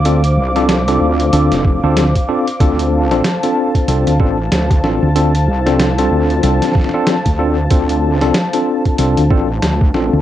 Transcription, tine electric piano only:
X:1
M:4/4
L:1/16
Q:"Swing 16ths" 1/4=94
K:Dm
V:1 name="Tine electric piano"
[CDFA] z2 [CDFA] z [CDFA]3 [CDFA]3 [CDFA] z2 [CDFA] z | [CDFA]3 [CDFA] z [CDFA]3 [CDFA] z [CDFA] z3 [CDFA] z | [CDFA] z2 [CDFA] z [CDFA]3 [CDFA]3 [CDFA] z2 [CDFA] z | [CDFA]3 [CDFA] z [CDFA]3 [CDFA] z [CDFA] z3 [CDFA] z |]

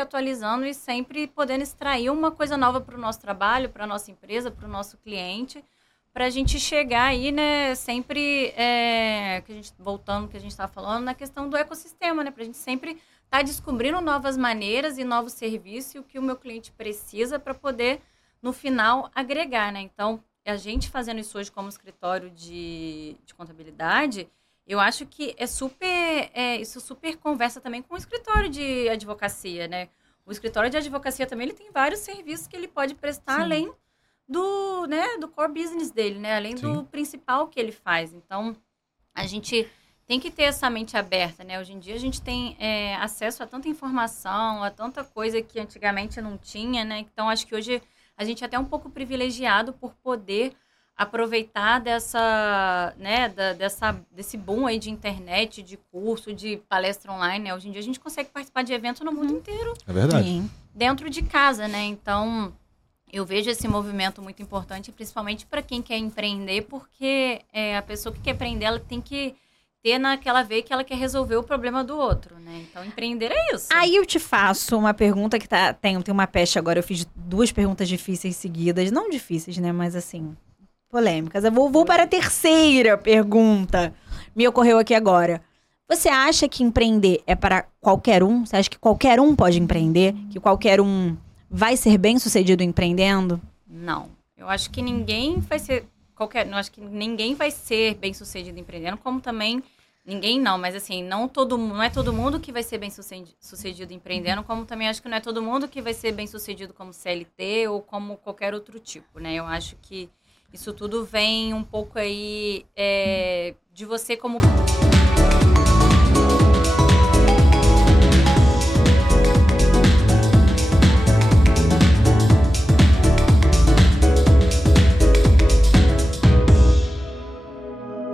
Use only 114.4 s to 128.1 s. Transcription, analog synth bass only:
X:1
M:4/4
L:1/16
Q:"Swing 16ths" 1/4=122
K:C#dor
V:1 name="Analog synth bass" clef=bass
=D,, z2 D,, z2 =D,,,2 D,,2 =A,,,3 C,,3 | C,, z2 C,, z2 G,,,2 C,,2 G,,,3 C,,3 | B,,, z2 B,,, z2 F,,,2 B,,,2 F,,,3 =A,,3 | =A,,, z2 A,,, z2 =A,,2 A,,,2 E,,3 A,,3 |
=D,, z2 D,, z2 =D,,,2 D,,2 =A,,,3 C,,3 | C,, z2 C,, z2 G,,,2 G,,,2 G,,,3 C,, z2 | B,,, z B,,,2 z12 |]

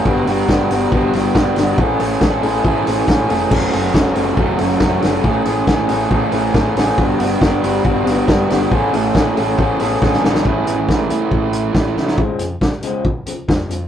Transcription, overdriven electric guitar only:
X:1
M:4/4
L:1/8
Q:1/4=138
K:A
V:1 name="Overdriven electric guitar"
[=G,,D,=G,B,D=G] [G,,D,G,B,DG] [G,,D,G,B,DG] [G,,D,G,B,DG] [G,,D,G,B,DG] [G,,D,G,B,DG] [G,,D,G,B,DG] [G,,D,G,B,DG] | [A,,E,A,CA] [A,,E,A,CA] [A,,E,A,CA] [A,,E,A,CA] [A,,E,A,CA] [A,,E,A,CA] [A,,E,A,CA] [A,,E,A,CA] | [F,,C,F,A,CA] [F,,C,F,A,CA] [F,,C,F,A,CA] [F,,C,F,A,CA] [F,,C,F,A,CA] [F,,C,F,A,CA] [F,,C,F,A,CA] [F,,C,F,A,CA] | [A,,E,A,CA] [A,,E,A,CA] [A,,E,A,CA] [A,,E,A,CA] [A,,E,A,CA] [A,,E,A,CA] [A,,E,A,CA] [A,,E,A,CA] |
[=G,,D,=G,B,D=G] [G,,D,G,B,DG] [G,,D,G,B,DG] [G,,D,G,B,DG] [G,,D,G,B,DG] [G,,D,G,B,DG] [G,,D,G,B,DG] [G,,D,G,B,DG] | [A,,E,A,CA] [A,,E,A,CA] [A,,E,A,CA] [A,,E,A,CA] [A,,E,A,CA] [A,,E,A,CA] [A,,E,A,CA] [A,,E,A,CA] | [A,,E,A,CE]3 [A,,E,A,CE]3 [A,,E,A,CE]2 | z8 |]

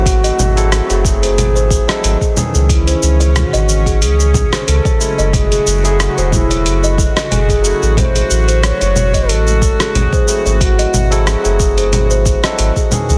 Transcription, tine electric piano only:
X:1
M:4/4
L:1/16
Q:"Swing 16ths" 1/4=91
K:none
V:1 name="Tine electric piano"
[^F,A,^B,E]3 [F,B,EA]2 [F,A,B,E]6 [F,B,EA]2 z [^D,E,^C^G]2- | [^D,E,^C^G]12- [D,E,CG]2 [^F,^G,A,E]2- | [^F,^G,A,E]3 [F,A,E^G]2 [F,A,EG]6 z3 [F,A,^CE]2- | [^F,A,^CE]12- [F,A,CE]2 [F,A,^B,E]2- |
[^F,A,^B,E]3 [F,B,EA]2 [F,A,B,E]6 [F,B,EA]2 z [^D,E,^C^G]2 |]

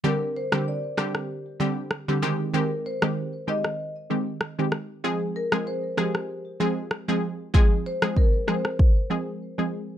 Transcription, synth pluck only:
X:1
M:4/4
L:1/16
Q:"Swing 16ths" 1/4=96
K:Cm
V:1 name="Synth pluck"
[D,G,CG] z2 [D,G,CG] z2 [D,G,CG] z3 [D,G,CG] z2 [D,G,CG] [E,A,CG]2 | [E,A,CG] z2 [E,A,CG] z2 [E,A,CG] z3 [E,A,CG] z2 [E,A,CG] z2 | [F,A,CA] z2 [F,A,CA] z2 [F,A,CA] z3 [F,A,CA] z2 [F,A,CA] z2 | [F,A,CA] z2 [F,A,CA] z2 [F,A,CA] z3 [F,A,CA] z2 [F,A,CA] z2 |]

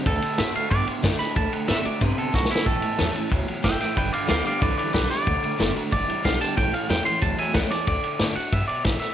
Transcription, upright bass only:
X:1
M:4/4
L:1/8
Q:1/4=184
K:D
V:1 name="Upright bass" clef=bass
D,, z A,, z G,, z F,, z | D,, z A,, z G,, z B,,, z | A,,, z E,, z D,, z F,,, z | G,,, z D,, z =C,, z B,,, z |
D,, z F,,, z G,,, z B,,, z | A,,, z E,, z D,, z C,, z | D,, z A,, z G,, z A,,, z |]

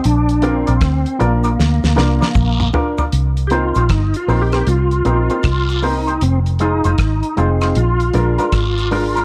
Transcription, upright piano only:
X:1
M:4/4
L:1/16
Q:"Swing 16ths" 1/4=78
K:Cm
V:1 name="Upright piano"
z2 [DFB] z3 [DFB] z3 [DFB] z3 [DFB] z | z2 [CEB] z3 [CEB] [CEB] z2 [CEB] [CEB] z2 [CEB] z | z2 [EFA] z3 [EFA] [EFA] z2 [DAB] [DAB] z2 [DAB] z |]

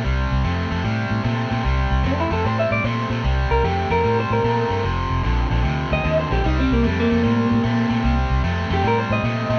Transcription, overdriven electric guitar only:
X:1
M:4/4
L:1/8
Q:"Swing" 1/4=150
K:F
V:1 name="Overdriven electric guitar" clef=bass
[C,G,]2 [C,A,] [C,A,] [C,G,]2 [C,A,] [C,A,] | [C,G,]2 [C,A,] [C,A,] [C,G,]2 [C,A,] [C,A,] | [C,G,]2 [C,A,] [C,A,] [C,G,]2 [C,A,] [C,A,] | [F,,C,]2 [F,,D,] [F,,D,] [F,,C,]2 [F,,D,] [F,,D,] |
[C,G,]2 [C,A,] [C,A,] [C,G,]2 [C,A,] [C,A,] | [C,G,]2 [C,A,] [C,A,] [C,G,]2 [C,A,] [C,A,] |]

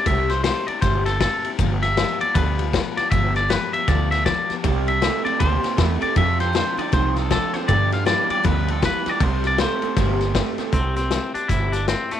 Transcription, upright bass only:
X:1
M:4/4
L:1/8
Q:"Swing" 1/4=157
K:C
V:1 name="Upright bass" clef=bass
C,,3 z G,,,3 z | G,,,3 z D,,3 z | G,,,3 z D,,3 z | C,,3 z D,, z E,, z |
F,,3 z C,,3 z | G,,3 z D,,3 z | C,,3 z G,,,3 z | C,,3 z G,,,3 z |]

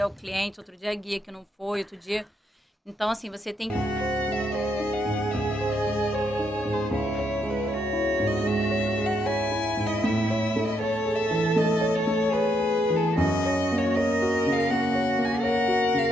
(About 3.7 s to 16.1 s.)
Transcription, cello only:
X:1
M:4/4
L:1/8
Q:1/4=77
K:Alyd
V:1 name="Cello"
F2 G6 | E2 F4 E2- | E2 A4 G2 | [K:Gblyd] G2 B2 G2 B2 |]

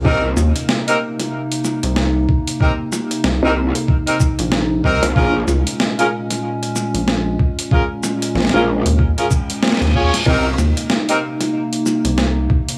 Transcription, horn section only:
X:1
M:4/4
L:1/16
Q:"Swing 16ths" 1/4=94
K:Cphr
V:1 name="Horn section"
[CEGB] z4 [CEGB] z8 z2 | [CEGB] z4 [CEGB] z3 [CEGB] z4 [CEGB] z | [DFAB] z4 [DFAB] z8 z2 | [DFAB] z4 [DFAB] z3 [DFAB] z4 [DFAd] z |
[CEGB] z4 [CEGB] z8 z2 |]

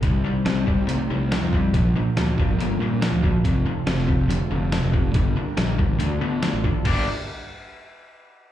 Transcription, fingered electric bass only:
X:1
M:4/4
L:1/16
Q:1/4=141
K:Gm
V:1 name="Fingered electric bass" clef=bass
C,,2 z2 C,,2 z C,,2 z C,,3 F,,3 | B,,,2 z2 D,,2 z G,,,3 B,,3 D,,2 z | F,,,2 z2 F,,,2 z F,,,2 z F,,,3 F,,,3 | G,,,2 z2 B,,,2 z A,,, D,,2 D,3 A,,,2 z |
G,,,2 z12 z2 |]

